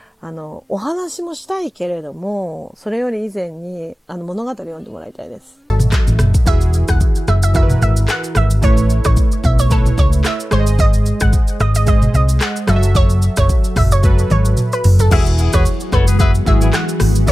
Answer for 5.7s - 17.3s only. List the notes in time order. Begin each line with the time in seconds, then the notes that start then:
Already playing: G#1 F#3 F#4 A4 D#5 E5
5.79 mid tom, shaker
5.92 kick, cross-stick, clap, shaker
6.07 A1, shaker
6.19 F#1, cross-stick, mid tom, shaker
6.34 kick, shaker
6.45 E1 E3 E4 F#4 G#4 E5, kick, shaker
6.61 shaker
6.73 shaker
6.88 E1 F#5, kick, cross-stick, shaker
7.01 kick, shaker
7.15 shaker
7.28 F#1 E5, cross-stick, shaker
7.43 E5, shaker
7.53 E3 E4 F#4 A#4 E5, kick, shaker
7.62 B4
7.69 mid tom, shaker
7.82 G#1 E5, shaker
7.97 shaker
8.08 F#5, cross-stick, clap, shaker
8.24 shaker
8.35 G#1 E5, cross-stick, shaker
8.50 shaker
8.62 A1 A3 E4 B4 C#5, kick, shaker
8.77 shaker
8.90 shaker
9.04 A1 C#5, kick, cross-stick, shaker
9.17 kick, shaker
9.32 shaker
9.44 B1 E5, kick, shaker
9.59 C#5, shaker
9.70 A3 E4 A4 B4 C#5, kick, shaker
9.86 mid tom, shaker
9.98 C#2 C#5, kick, shaker
10.13 shaker
10.25 E5, cross-stick, clap, shaker
10.40 shaker
10.50 G#1 G#3 G#4 C5 C#5, cross-stick, shaker
10.60 D#5
10.67 shaker
10.79 D#5, kick, shaker
10.93 shaker
11.06 shaker
11.20 G#1 F#5, kick, cross-stick, shaker
11.33 kick, shaker
11.48 shaker
11.60 G#1 D#5, cross-stick, shaker
11.75 D#5, shaker
11.86 G#3 G#4 C5 D#5, kick, shaker
12.02 mid tom, shaker
12.14 C2 D#5, shaker
12.29 shaker
12.41 F#5, cross-stick, clap, shaker
12.56 shaker
12.67 F#1 F#3 F#4 A4 D#5 E5, cross-stick, shaker
12.76 E5
12.83 shaker
12.95 C#5, kick, shaker
13.10 shaker
13.22 shaker
13.37 F#1 C#5, kick, cross-stick, shaker
13.49 kick, shaker
13.64 shaker
13.76 F#1 E5, kick, cross-stick, mid tom, open hi-hat, shaker
13.92 C#5, shaker
14.02 F#3 F#4 A4 B4, kick, high tom, shaker
14.19 shaker
14.30 G#1 C#5, mid tom, shaker
14.45 shaker
14.57 mid tom, shaker
14.72 B4, shaker
14.84 F#1, floor tom, open hi-hat, shaker
14.99 A4, floor tom, shaker
15.10 E1 E3 F#3 G#3 B3 E4 F#4 G#4 E5, kick, crash, shaker
15.26 shaker
15.38 B3 E4 G#4, shaker
15.53 E1 F#4 G#4 B4 C#5, kick, cross-stick, shaker
15.66 shaker
15.80 shaker
15.92 F#1 F#4 A4 B4 C#5, kick, cross-stick, shaker
16.07 F#4 G#4 B4, shaker
16.19 F#4 G#4 B4 E5, kick, shaker
16.35 shaker
16.45 G#1 E3 E4 F#4 G#4 E5, kick, shaker
16.61 B3 E4 G#4, shaker
16.73 F#5, cross-stick, clap, shaker
16.89 shaker
17.00 G#1, cross-stick, open hi-hat, shaker
17.15 shaker
17.26 A1 A3 E4 B4, kick, shaker